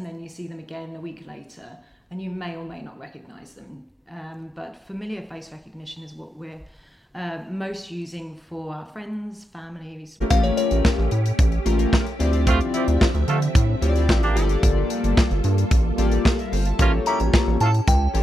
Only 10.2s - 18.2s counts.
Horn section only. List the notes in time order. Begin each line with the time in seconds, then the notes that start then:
12.46 A3 C4 F4
12.73 C4 E4 G4
13.28 A3 F4 A4
14.23 A#3 D4 G4
16.79 A#3 C#4 F4
17.06 C#4 E4 G4
17.61 A3 F4 A4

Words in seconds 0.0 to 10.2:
then you see them again a week later and you may or may not recognise them. Um, but familiar face recognition is what we're uh, most using for our friends, families,